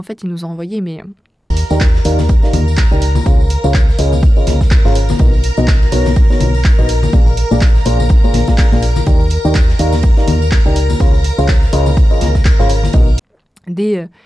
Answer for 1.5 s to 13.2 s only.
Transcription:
Already playing: D#2 A#4 A#5
1.57 closed hi-hat, open hi-hat
1.70 D#2 D#3 D#4 G4 A#4 D5 G5, tambourine
1.80 kick, snare, clap, closed hi-hat, tambourine
1.95 snare, tambourine
2.05 D#2 D#3 D#4 G4 A#4 D5 F5, closed hi-hat, open hi-hat
2.19 snare, tambourine, high conga
2.29 kick, closed hi-hat, tambourine
2.42 D#3 D#4 G4 A#4 D5 F5, snare, tambourine
2.53 D#2, closed hi-hat, open hi-hat, high conga
2.68 tambourine
2.77 kick, snare, clap, open hi-hat, tambourine
2.92 C#2 D#4 G4 A#4 D5 G5, closed hi-hat, tambourine
3.02 closed hi-hat, open hi-hat
3.15 tambourine, high conga
3.26 C#2 C#3 C#4 F4 G#4 C5 F5, kick, closed hi-hat, tambourine
3.41 tambourine
3.50 closed hi-hat, open hi-hat
3.64 C#2 C#3 C#4 F4 G#4 C5 F5, tambourine
3.74 kick, snare, clap, closed hi-hat, tambourine
3.89 snare, tambourine
3.99 C#2 C#3 C#4 F4 G#4 C5 D#5, closed hi-hat, open hi-hat
4.13 tambourine, high conga
4.23 kick, closed hi-hat, tambourine
4.36 C#3 C#4 F4 G#4 C5 D#5, tambourine
4.47 C#2, snare, closed hi-hat, open hi-hat, high conga
4.61 kick, snare, tambourine
4.71 kick, snare, clap, closed hi-hat, tambourine
4.85 G#1 C#3 C#4 F4 G#4 C5 F5, snare, tambourine
4.95 closed hi-hat, open hi-hat
5.09 snare, tambourine, high conga
5.19 B1 B2 B3 D#4 F#4 A#4 D#5, kick, closed hi-hat, tambourine
5.33 tambourine
5.43 closed hi-hat, open hi-hat
5.57 B1 B2 B3 D#4 F#4 A#4 D#5, tambourine
5.68 kick, snare, clap, closed hi-hat, tambourine
5.81 snare, tambourine
5.92 B1 B2 B3 D#4 F#4 A#4 C#5, closed hi-hat, open hi-hat
6.05 snare, tambourine, high conga
6.16 kick, closed hi-hat, tambourine
6.30 B2 B3 D#4 F#4 A#4 C#5, snare, tambourine
6.40 B1, closed hi-hat, open hi-hat, high conga
6.54 tambourine
6.64 kick, snare, clap, open hi-hat, tambourine
6.79 A#1 B3 D#4 F#4 A#4 D#5, closed hi-hat, tambourine
6.89 closed hi-hat, open hi-hat
7.03 tambourine, high conga
7.13 A#1 A#2 A#3 D4 F4 G#4 D5, kick, closed hi-hat, tambourine
7.27 tambourine
7.37 closed hi-hat, open hi-hat
7.51 A#1 A#2 A#3 D4 F4 G#4 D5, tambourine
7.61 kick, snare, clap, closed hi-hat, tambourine
7.75 snare, tambourine
7.86 A#1 A#2 A#3 D4 F4 G#4 C5, closed hi-hat, open hi-hat
8.00 tambourine, high conga
8.09 kick, closed hi-hat, tambourine
8.24 A#2 A#3 D4 F4 G#4 C5, tambourine
8.34 A#1, snare, closed hi-hat, open hi-hat, high conga
8.48 A#2 A#3 D4 F4 G#4 F5, kick, snare, tambourine
8.58 kick, snare, clap, closed hi-hat, tambourine
8.72 A#1 A#2 A#3 D4 F4 G#4 F5, snare, tambourine
8.83 closed hi-hat, open hi-hat
8.96 snare, tambourine, high conga
9.06 D#2 D#3 D#4 G4 A#4 D5 G5, kick, closed hi-hat, tambourine
9.21 tambourine
9.30 closed hi-hat, open hi-hat
9.45 D#2 D#3 D#4 G4 A#4 D5 G5, tambourine
9.55 kick, snare, clap, closed hi-hat, tambourine
9.69 snare, tambourine
9.79 D#2 D#3 D#4 G4 A#4 D5 F5, closed hi-hat, open hi-hat
9.93 snare, tambourine, high conga
10.03 kick, closed hi-hat, tambourine
10.17 D#3 D#4 G4 A#4 D5 F5, snare, tambourine
10.27 D#2, closed hi-hat, open hi-hat, high conga
10.42 tambourine
10.51 kick, snare, clap, open hi-hat, tambourine
10.65 C#2 D#4 G4 A#4 D5 G5, closed hi-hat, tambourine
10.76 closed hi-hat, open hi-hat
10.90 tambourine, high conga
11.00 C#2 C#3 C#4 F4 G#4 C5 F5, kick, closed hi-hat, tambourine
11.14 tambourine
11.24 closed hi-hat, open hi-hat
11.38 C#2 C#3 C#4 F4 G#4 C5 F5, tambourine
11.48 kick, snare, clap, closed hi-hat, tambourine
11.62 snare, tambourine
11.73 C#2 C#3 C#4 F4 G#4 C5 D#5, closed hi-hat, open hi-hat
11.86 tambourine, high conga
11.97 kick, closed hi-hat, tambourine
12.10 C#3 C#4 F4 G#4 C5 D#5, tambourine
12.21 C#2, snare, closed hi-hat, open hi-hat, high conga
12.35 kick, snare, tambourine
12.45 kick, snare, clap, closed hi-hat, tambourine
12.59 G#1 C#3 C#4 F4 G#4 C5 F5, snare, tambourine
12.69 closed hi-hat, open hi-hat
12.83 snare, tambourine, high conga
12.93 B1 B2 B3 D#4 F#4 A#4 D#5, kick, closed hi-hat, tambourine
13.08 tambourine

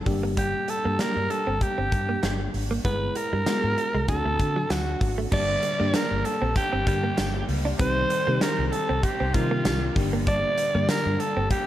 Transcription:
0.06 G1 G3 A#3 D4 G4, muted clean electric guitar stroke, kick, open hi-hat
0.23 A#3
0.37 G3 G4, kick, closed hi-hat
0.68 A4, muted clean electric guitar stroke, closed hi-hat
0.85 G2 A#3
0.99 G3 A#3 D4 G4 A#4, snare, closed hi-hat
1.16 G2
1.30 A4, muted clean electric guitar stroke, closed hi-hat
1.47 G1 C4
1.61 G4, kick, closed hi-hat
1.78 G1 C4
1.92 G2, muted clean electric guitar stroke, kick, closed hi-hat
2.09 A#3
2.23 G1 G3, snare, closed hi-hat
2.40 muted clean electric guitar stroke
2.54 G#1, open hi-hat
2.71 A#3
2.84 G1 G#3 B3 E4 G#4 B4, kick, closed hi-hat
3.15 A#4, muted clean electric guitar stroke, closed hi-hat
3.33 G2 G3
3.46 G#3 B3 E4 F#4, snare, closed hi-hat, tambourine
3.64 G#2
3.78 muted clean electric guitar stroke, closed hi-hat
3.94 C2 G#3
4.08 D2 A3 C4 D4 F#4 A4, kick, closed hi-hat
4.25 D2 A3
4.39 D3, muted clean electric guitar stroke, kick, closed hi-hat
4.56 F#3
4.70 D2 F#3 F#4, snare, closed hi-hat, tambourine
5.01 G#1, muted clean electric guitar stroke, kick, open hi-hat
5.18 A3
5.31 G1 G2 D3 G3 A#3 D4 G4 D5, kick, crash
5.63 muted clean electric guitar stroke, closed hi-hat
5.79 G2 D3 G3 A#3 D4 G4
5.94 D4 A#4, snare, closed hi-hat, tambourine
6.11 G1
6.25 A4, muted clean electric guitar stroke, closed hi-hat
6.42 A#1 C4
6.55 G2 D3 G3 G4, kick, closed hi-hat
6.73 G1 C4
6.86 G2 D3 G3 A#3 D4 G4, muted clean electric guitar stroke, kick, closed hi-hat
7.03 A#3
7.17 G1 G3, snare, closed hi-hat, tambourine
7.34 muted clean electric guitar stroke
7.48 C#2 D3 G3, open hi-hat
7.65 D4
7.78 C2 C3 D#3 G3 C4 D#4 G4 C5, kick, closed hi-hat
8.10 muted clean electric guitar stroke, closed hi-hat
8.27 C3 D#3 G3 A#3 C4 D#4 G4
8.41 D4 A#4, snare, closed hi-hat, tambourine
8.58 C2
8.67 A#4
8.72 A4, muted clean electric guitar stroke, closed hi-hat
8.89 C2 C4
9.03 C3 G3 C4 G4, kick, closed hi-hat
9.20 C2 C4
9.34 C3 D#3 G3 C4 D#4 F4 A#4, muted clean electric guitar stroke, kick, closed hi-hat
9.51 A#3
9.65 C2 G3, snare, closed hi-hat, tambourine
9.95 G1 G2 D3 G3 A#3 D4 G4, muted clean electric guitar stroke, kick, open hi-hat
10.13 A#3
10.27 G3 D5, kick, closed hi-hat
10.58 muted clean electric guitar stroke, closed hi-hat
10.74 G2 D3 G3 A#3 D4 G4
10.89 D4 A#4, snare, closed hi-hat, tambourine
11.06 G2
11.20 A4, muted clean electric guitar stroke, closed hi-hat
11.37 G1 C4
11.50 G2 D3 G3 G4, kick, closed hi-hat

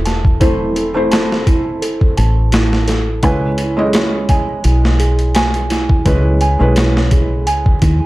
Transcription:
Already playing: E1 A3 C4 E4 E5
0.05 A5, snare, closed hi-hat
0.25 kick
0.40 A3 C4 E4 C5, kick, closed hi-hat
0.76 A4, closed hi-hat
0.94 A3 C4 E4 C5
1.11 A5, snare, closed hi-hat
1.32 snare
1.47 E4, kick, closed hi-hat
1.82 A4, closed hi-hat
2.01 kick
2.17 A1 A5, closed hi-hat
2.52 E4, snare, closed hi-hat
2.73 snare
2.88 A4, snare, closed hi-hat
3.23 C#2 G#3 C#4 E4 B4 G#5, kick, closed hi-hat
3.58 E4, closed hi-hat
3.77 G#3 C#4 E4 D#5
3.93 G#4, snare, closed hi-hat
4.29 G#5, kick, closed hi-hat
4.64 B1 E4, closed hi-hat
4.85 snare
5.00 G#4, closed hi-hat
5.19 closed hi-hat
5.35 G#5, snare, closed hi-hat
5.54 closed hi-hat
5.70 E4, snare, closed hi-hat
5.89 kick
6.05 C#2 G#3 C#4 E4 G#4 B4, kick, closed hi-hat
6.41 G#5, closed hi-hat
6.59 B1 G#3 C#4 E4 B4
6.76 E4, snare, closed hi-hat
6.97 snare
7.11 G#4, kick, closed hi-hat
7.47 C#2 G#5, closed hi-hat
7.66 kick
7.82 D#2 E4, kick, closed hi-hat

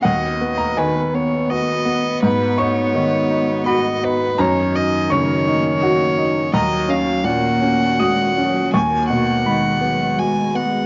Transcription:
Already playing: F#4
0.02 D#2 B3 B4 D#5 F#5
0.41 B3
0.58 A#5
0.77 D#3 B4 G#5
1.14 B3 C#5
1.50 F#4 D#5
1.85 B3
2.23 G#2 F#4 B4 D#5
2.58 D#4 C#5 C#6
2.95 D#3
3.30 D#4
3.66 F#4 D#5 B5
4.03 D#4 B4
4.38 F#2 D#3 A#3 C#5 A#5
4.75 D#4 D#5
5.10 C#3 C#5 C#6
5.48 D#4
5.83 F#4
6.18 D#4
6.54 D#2 F#3 F#4 C#5 D#5 A#5
6.88 C#4 F5
7.24 A#2 A#3 F#5
7.61 C#4
7.99 G#3 F#4 D#6
8.37 F#3 C#4
8.74 D#2 G#3 A#3 G#4 G#5 C#6
9.10 B2 F#5
9.46 D#3 G#3 B5
9.81 F#3 B3
10.18 G#3 F#4 G#5
10.55 B3 F#5

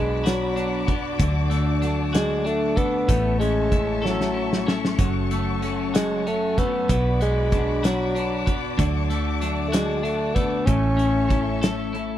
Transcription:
Already playing: B1 B2 F#3 G#3 B3 D4 F#4 D5 B5 D6
0.25 B2 F#3 B3 D4 F#4, snare, closed hi-hat
0.56 F#3 B3 D4 F#4, closed hi-hat
0.88 B3 D4 F#4, kick, closed hi-hat
1.19 D2 D3 F#3 A3 D4 F#4 A5, kick, closed hi-hat
1.51 A3 D4 F#4, closed hi-hat
1.82 F#3 A3 D4 F#4, closed hi-hat
2.14 D3 F#3 G#3 D4 F#4, snare, closed hi-hat
2.45 F#3 A3 D4 F#4, closed hi-hat
2.76 A3 B3 D4 F#4, kick, closed hi-hat
3.07 A1 A2 E3 A3 C#4 E4 A4 C#5 E5 A5 C#6, kick, closed hi-hat
3.40 G#3 C#4 E4, closed hi-hat
3.72 C#4 E4, kick, closed hi-hat
4.03 A2 E3 F#3 A3 C#4 E4 A4, snare
4.21 snare
4.35 A3 C#4 E4 A4
4.53 snare
4.67 A3 C#4 E4 A4, snare
4.85 snare
4.99 F#1 F#2 C#3 F#3 A3 C#4 F#4 C#5 A5, kick, closed hi-hat
5.30 F#3 A3 C#4 F#4, closed hi-hat
5.62 F#3 A3 C#4 F#4, closed hi-hat
5.94 F#2 C#3 F#3 G#3 C#4 F#4, snare, closed hi-hat
6.26 F#3 A3 C#4 F#4, closed hi-hat
6.58 F#3 A3 B3 C#4 F#4, kick, closed hi-hat
6.89 B1 B2 F#3 B3 D4 F#4 D5 B5 D6, kick, closed hi-hat
7.20 G#3 B3 D4 F#4, closed hi-hat
7.52 F#3 B3 D4 F#4, kick, closed hi-hat
7.84 B2 F#3 B3 D4 F#4, snare, closed hi-hat
8.15 F#3 B3 D4 F#4, closed hi-hat
8.47 B3 D4 F#4, kick, closed hi-hat
8.79 D2 D3 F#3 A3 D4 F#4 A5, kick, closed hi-hat
9.10 A3 D4 F#4, closed hi-hat
9.41 F#3 A3 D4 F#4, closed hi-hat
9.68 A3
9.73 D3 F#3 G#3 D4 F#4, snare, closed hi-hat
10.03 F#3 A3 D4, closed hi-hat
10.07 F#4
10.35 A3 B3 D4 F#4, kick, closed hi-hat
10.66 A1 A2 E3 A3 C#4 E4 A4 C#5 E5 C#6, kick, closed hi-hat
10.98 A3 C#4 E4 A4, closed hi-hat
11.30 A3 C#4 E4 A4, kick, closed hi-hat
11.62 A2 E3 A3 C#4 E4 A4, snare, closed hi-hat
11.94 A3 C#4 E4 A4, closed hi-hat

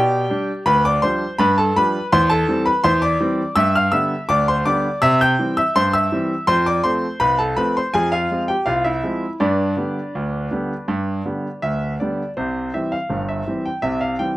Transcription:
Already playing: B2 G4 D5 G5
0.30 G3 D4
0.66 D2 B4 B5
0.85 D5 D6
1.02 F3 G3 D4 C5 C6
1.38 G2 B4 B5
1.58 A4 A5
1.76 F3 G3 D4 B4 B5
2.12 E2 C5 C6
2.30 A4 A5
2.48 E3 G3 C4
2.66 B4 B5
2.84 E2 C5 C6
3.02 D5 D6
3.21 E3 G3 C4
3.56 G2 E5 E6
3.75 F5 F6
3.92 D3 G3 B3 E5 E6
4.29 D2 D5 D6
4.48 C5 C6
4.66 D3 G3 B3 D5 D6
5.02 C3 E5 E6
5.21 G5 G6
5.39 E3 G3 C4
5.57 E5 E6
5.76 G2 C5 C6
5.93 E5 E6
6.12 E3 G3 C4
6.47 F2 C5 C6
6.66 D5 D6
6.84 F3 A3 C4 C5 C6
7.20 C2 B4 B5
7.39 A4 A5
7.57 F3 A3 C4 B4 B5
7.77 C5 C6
7.94 F2 G#4 G#5
8.12 F4 F5
8.31 F3 G#3 C4
8.48 G4 G5
8.66 C2 F4 F5
8.84 E4 E5
9.03 F3 G#3 C4
9.40 G2 D4 B4 D5
9.77 D3 G3 B3
10.15 D2
10.51 D3 G3 B3
10.88 G2
11.25 D3 G3 B3
11.62 D2 E5
12.00 D3 G3 B3 D5
12.37 C2 C3 C5
12.74 E3 G3 C4 E5
12.92 F5
13.10 G1 G2
13.29 E5
13.48 E3 G3 C4
13.66 G5
13.82 C2 C3 E5
14.01 F5
14.19 E3 G3 C4 G5

